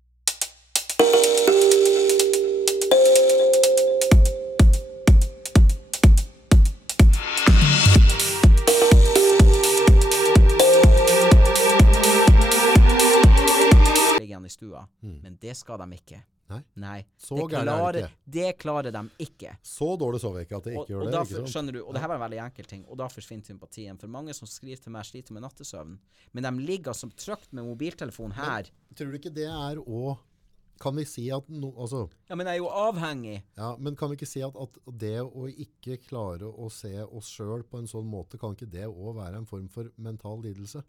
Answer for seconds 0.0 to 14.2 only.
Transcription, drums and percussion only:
0.28 closed hi-hat
0.41 closed hi-hat
0.76 closed hi-hat
0.90 closed hi-hat
1.24 closed hi-hat
1.37 closed hi-hat
1.62 closed hi-hat
1.72 closed hi-hat
1.85 closed hi-hat
2.09 closed hi-hat
2.20 closed hi-hat
2.33 closed hi-hat
2.68 closed hi-hat
2.81 closed hi-hat
3.06 closed hi-hat
3.16 closed hi-hat
3.29 closed hi-hat
3.53 closed hi-hat
3.63 closed hi-hat
3.77 closed hi-hat
4.01 closed hi-hat
4.11 kick, closed hi-hat
4.25 closed hi-hat
4.59 kick, closed hi-hat
4.73 closed hi-hat
5.07 kick, closed hi-hat
5.22 closed hi-hat
5.46 closed hi-hat
5.55 kick, closed hi-hat
5.70 closed hi-hat
5.94 closed hi-hat
6.04 kick, closed hi-hat
6.17 closed hi-hat
6.51 kick, closed hi-hat
6.65 closed hi-hat
6.89 closed hi-hat
6.99 kick, closed hi-hat
7.13 closed hi-hat
7.37 closed hi-hat
7.47 kick, snare, closed hi-hat
7.61 closed hi-hat, high tom
7.85 closed hi-hat, mid tom
7.96 kick, closed hi-hat
8.10 closed hi-hat
8.20 open hi-hat
8.44 kick, closed hi-hat
8.58 closed hi-hat
8.68 open hi-hat
8.91 kick, closed hi-hat
9.05 closed hi-hat
9.16 open hi-hat
9.29 closed hi-hat
9.39 kick, closed hi-hat
9.54 closed hi-hat
9.64 open hi-hat
9.77 closed hi-hat
9.87 kick, closed hi-hat
10.01 closed hi-hat
10.12 open hi-hat
10.25 closed hi-hat
10.36 kick, closed hi-hat
10.50 closed hi-hat
10.60 open hi-hat
10.74 closed hi-hat
10.84 kick, closed hi-hat
10.97 closed hi-hat
11.08 open hi-hat
11.21 closed hi-hat
11.31 kick, closed hi-hat
11.46 closed hi-hat
11.56 open hi-hat
11.69 closed hi-hat
11.80 kick, closed hi-hat
11.93 closed hi-hat
12.04 open hi-hat
12.28 kick, closed hi-hat
12.41 closed hi-hat
12.52 open hi-hat
12.76 kick, closed hi-hat
12.89 closed hi-hat
13.00 open hi-hat
13.13 closed hi-hat
13.24 kick, closed hi-hat
13.37 closed hi-hat
13.48 open hi-hat
13.62 closed hi-hat
13.72 kick, closed hi-hat
13.86 closed hi-hat
13.96 open hi-hat
14.10 closed hi-hat

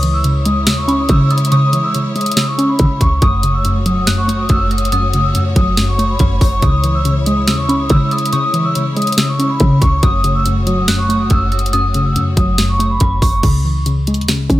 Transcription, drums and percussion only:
0.03 closed hi-hat
0.24 closed hi-hat
0.45 closed hi-hat
0.67 snare, closed hi-hat
0.89 closed hi-hat
1.09 kick, closed hi-hat
1.31 closed hi-hat
1.38 closed hi-hat
1.45 closed hi-hat
1.52 closed hi-hat
1.73 closed hi-hat
1.95 closed hi-hat
2.16 closed hi-hat
2.21 closed hi-hat
2.26 closed hi-hat
2.32 closed hi-hat
2.37 snare, closed hi-hat
2.59 closed hi-hat
2.79 kick, closed hi-hat
3.01 kick, closed hi-hat
3.22 kick, closed hi-hat
3.43 closed hi-hat
3.65 closed hi-hat
3.86 closed hi-hat
4.07 snare, closed hi-hat
4.29 closed hi-hat
4.49 kick, closed hi-hat
4.71 closed hi-hat
4.78 closed hi-hat
4.85 closed hi-hat
4.92 closed hi-hat
5.13 closed hi-hat
5.35 closed hi-hat
5.56 kick, closed hi-hat
5.77 snare, closed hi-hat
5.99 closed hi-hat
6.19 kick, closed hi-hat
6.41 kick, open hi-hat
6.62 kick, closed hi-hat
6.84 closed hi-hat
7.05 closed hi-hat
7.26 closed hi-hat
7.47 snare, closed hi-hat
7.69 closed hi-hat
7.90 kick, closed hi-hat
8.11 closed hi-hat
8.18 closed hi-hat
8.26 closed hi-hat
8.33 closed hi-hat
8.54 closed hi-hat
8.75 closed hi-hat
8.97 closed hi-hat
9.02 closed hi-hat
9.07 closed hi-hat
9.12 closed hi-hat
9.18 snare, closed hi-hat
9.40 closed hi-hat
9.60 kick, closed hi-hat
9.82 kick, closed hi-hat
10.03 kick, closed hi-hat
10.24 closed hi-hat
10.46 closed hi-hat
10.67 closed hi-hat
10.88 snare, closed hi-hat
11.10 closed hi-hat
11.30 kick, closed hi-hat
11.52 closed hi-hat
11.59 closed hi-hat
11.66 closed hi-hat
11.73 closed hi-hat
11.94 closed hi-hat
12.16 closed hi-hat
12.37 kick, closed hi-hat
12.58 snare, closed hi-hat
12.80 closed hi-hat
13.00 kick, closed hi-hat
13.22 kick, open hi-hat
13.43 kick, closed hi-hat, crash
13.86 closed hi-hat
14.07 closed hi-hat
14.14 closed hi-hat
14.21 closed hi-hat
14.28 snare, closed hi-hat
14.50 kick, closed hi-hat

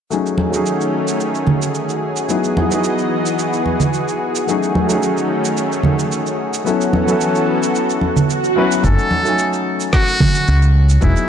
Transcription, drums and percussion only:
0.11 cabasa
0.26 cabasa
0.38 high conga
0.53 cabasa
0.66 cabasa
0.81 cabasa
1.07 cabasa
1.20 cabasa
1.35 cabasa
1.47 high conga, low conga
1.62 cabasa
1.75 cabasa
1.89 cabasa
2.16 cabasa
2.29 cabasa
2.44 cabasa
2.57 high conga
2.71 cabasa
2.84 cabasa
2.98 cabasa
3.26 cabasa
3.39 cabasa
3.53 cabasa
3.66 high conga
3.80 low conga, cabasa
3.93 cabasa
4.08 cabasa
4.35 cabasa
4.48 cabasa
4.63 cabasa
4.75 high conga
4.90 cabasa
5.02 cabasa
5.17 cabasa
5.45 cabasa
5.57 cabasa
5.72 cabasa
5.83 high conga, low conga
5.99 cabasa
6.12 cabasa
6.26 cabasa
6.54 cabasa
6.66 cabasa
6.81 cabasa
6.93 high conga
7.08 cabasa
7.21 cabasa
7.35 cabasa
7.63 cabasa
7.75 cabasa
7.90 cabasa
8.01 high conga
8.16 low conga, cabasa
8.30 cabasa
8.44 cabasa
8.71 cabasa
8.84 kick, cabasa
8.99 cabasa
9.11 high conga
9.25 cabasa
9.39 cabasa
9.53 cabasa
9.80 cabasa
9.93 kick, cross-stick, cabasa
10.08 cabasa
10.20 kick, high conga, low conga
10.34 cabasa
10.47 cabasa
10.62 cabasa
10.89 cabasa
11.02 kick, cabasa
11.16 cabasa

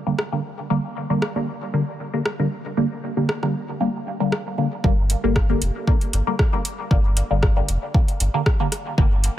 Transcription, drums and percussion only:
0.19 cross-stick
1.22 cross-stick
2.26 cross-stick
3.29 cross-stick
3.43 cross-stick
4.32 cross-stick
4.84 kick
5.10 closed hi-hat
5.36 kick, cross-stick
5.62 closed hi-hat
5.87 kick
6.01 closed hi-hat
6.13 closed hi-hat
6.39 kick, cross-stick
6.65 closed hi-hat
6.91 kick
7.17 closed hi-hat
7.43 kick, cross-stick
7.69 closed hi-hat
7.94 kick
8.08 closed hi-hat
8.20 closed hi-hat
8.46 kick, cross-stick
8.72 cross-stick, closed hi-hat
8.98 kick
9.24 closed hi-hat

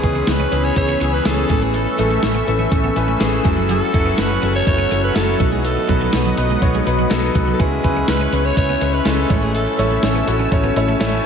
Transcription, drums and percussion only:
0.03 kick, closed hi-hat
0.27 snare, closed hi-hat, tambourine
0.52 closed hi-hat
0.76 kick, closed hi-hat
1.01 closed hi-hat
1.25 snare, closed hi-hat, tambourine
1.50 kick, closed hi-hat
1.74 closed hi-hat
1.99 closed hi-hat
2.23 snare, closed hi-hat, tambourine
2.48 closed hi-hat
2.72 kick, closed hi-hat
2.96 closed hi-hat
3.20 snare, closed hi-hat, tambourine
3.45 kick, closed hi-hat
3.69 closed hi-hat
3.94 kick, closed hi-hat
4.18 snare, closed hi-hat, tambourine
4.43 closed hi-hat
4.67 kick, closed hi-hat
4.91 closed hi-hat
5.15 snare, closed hi-hat, tambourine
5.40 kick, closed hi-hat
5.65 closed hi-hat
5.89 kick, closed hi-hat
6.13 snare, closed hi-hat, tambourine
6.38 closed hi-hat
6.62 kick, closed hi-hat
6.87 closed hi-hat
7.11 snare, closed hi-hat, tambourine
7.35 kick, closed hi-hat
7.60 kick, closed hi-hat
7.84 kick, closed hi-hat
8.08 snare, closed hi-hat, tambourine
8.32 closed hi-hat
8.57 kick, closed hi-hat
8.81 closed hi-hat
9.05 snare, closed hi-hat, tambourine
9.30 kick, closed hi-hat
9.55 closed hi-hat
9.79 closed hi-hat
10.03 snare, closed hi-hat, tambourine
10.28 closed hi-hat
10.52 kick, closed hi-hat
10.76 closed hi-hat
11.00 snare, closed hi-hat, tambourine

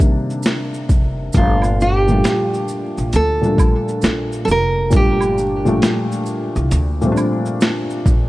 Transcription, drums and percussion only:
0.00 kick, maracas, shaker
0.30 shaker
0.43 snare, closed hi-hat, maracas, shaker
0.74 shaker
0.89 kick, maracas, shaker
1.33 kick, closed hi-hat, maracas, shaker
1.62 high woodblock, shaker
1.80 shaker, maracas
2.08 shaker
2.24 snare, closed hi-hat, shaker, maracas
2.54 shaker
2.68 maracas, shaker
2.98 shaker
3.13 closed hi-hat, shaker, maracas
3.43 shaker
3.58 kick, high woodblock, shaker, maracas
3.88 shaker
4.02 snare, closed hi-hat, maracas, shaker
4.32 shaker
4.48 maracas, shaker
4.91 kick, closed hi-hat, maracas, shaker
5.21 high woodblock, shaker
5.38 maracas, shaker
5.66 shaker
5.82 snare, closed hi-hat, shaker, maracas
6.12 shaker
6.26 maracas, shaker
6.56 shaker
6.71 closed hi-hat, maracas, shaker
7.02 shaker
7.17 high woodblock, shaker, maracas
7.46 shaker
7.61 snare, closed hi-hat, maracas, shaker
7.90 shaker
8.06 kick, maracas, shaker

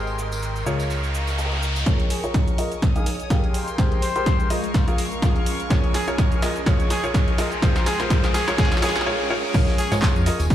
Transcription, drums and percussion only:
0.07 closed hi-hat, tambourine
0.18 snare, closed hi-hat, shaker
0.32 tambourine, shaker
0.42 closed hi-hat, tambourine, shaker
0.55 closed hi-hat, tambourine, shaker
0.67 closed hi-hat, shaker
0.79 tambourine, shaker
0.90 closed hi-hat, tambourine, shaker
1.03 tambourine, shaker
1.14 closed hi-hat, shaker
1.27 snare, tambourine, shaker
1.38 snare, closed hi-hat, tambourine, shaker
1.45 snare, closed hi-hat
1.51 snare, closed hi-hat, tambourine
1.56 snare, closed hi-hat
1.62 snare, closed hi-hat, shaker
1.76 snare, tambourine, shaker
1.86 kick, snare, closed hi-hat, shaker
2.00 closed hi-hat
2.10 open hi-hat, shaker
2.24 closed hi-hat, shaker
2.34 kick, snare, closed hi-hat, shaker
2.48 closed hi-hat, shaker
2.58 open hi-hat, shaker
2.72 closed hi-hat, shaker
2.82 kick, snare, closed hi-hat, shaker
2.96 closed hi-hat, shaker
3.06 open hi-hat, shaker
3.20 closed hi-hat, shaker
3.30 kick, snare, closed hi-hat, shaker
3.44 closed hi-hat
3.54 open hi-hat, shaker
3.68 closed hi-hat, shaker
3.78 kick, snare, closed hi-hat, shaker
3.92 closed hi-hat
4.02 open hi-hat, shaker
4.16 closed hi-hat, shaker
4.26 kick, snare, closed hi-hat, shaker
4.40 closed hi-hat, shaker
4.50 open hi-hat, shaker
4.64 closed hi-hat, shaker
4.74 kick, snare, closed hi-hat, shaker
4.88 closed hi-hat, shaker
4.98 open hi-hat, shaker
5.12 closed hi-hat, shaker
5.22 kick, snare, closed hi-hat, shaker
5.36 closed hi-hat
5.46 open hi-hat, shaker
5.60 closed hi-hat, shaker
5.70 kick, snare, closed hi-hat, shaker
5.84 closed hi-hat
5.94 snare, open hi-hat, shaker
6.08 closed hi-hat, shaker
6.18 kick, snare, closed hi-hat, shaker
6.32 closed hi-hat, shaker
6.42 snare, open hi-hat, shaker
6.56 closed hi-hat, shaker
6.66 kick, snare, closed hi-hat, shaker
6.80 closed hi-hat, shaker
6.90 snare, open hi-hat, shaker
7.04 closed hi-hat, shaker
7.14 kick, snare, closed hi-hat, shaker
7.28 closed hi-hat
7.38 snare, open hi-hat, shaker
7.52 closed hi-hat, shaker
7.62 kick, snare, closed hi-hat, shaker
7.76 snare, closed hi-hat, shaker
7.86 snare, open hi-hat, shaker
8.00 snare, closed hi-hat, shaker
8.10 kick, snare, closed hi-hat, shaker
8.24 snare, closed hi-hat, shaker
8.34 snare, open hi-hat, shaker
8.48 snare, closed hi-hat, shaker
8.58 kick, snare, closed hi-hat, shaker
8.65 snare
8.72 snare, closed hi-hat, shaker
8.77 snare
8.82 snare, open hi-hat, shaker
8.89 snare
8.96 snare, closed hi-hat, shaker
9.01 snare
9.54 kick, closed hi-hat, crash, tambourine, shaker
9.68 snare, closed hi-hat, tambourine
9.78 closed hi-hat, open hi-hat, shaker
9.92 snare, closed hi-hat, tambourine, shaker
10.01 kick, snare, clap, closed hi-hat, tambourine, shaker
10.16 tambourine, shaker
10.26 closed hi-hat, open hi-hat, shaker
10.40 closed hi-hat, tambourine, shaker
10.50 kick, closed hi-hat, tambourine, shaker

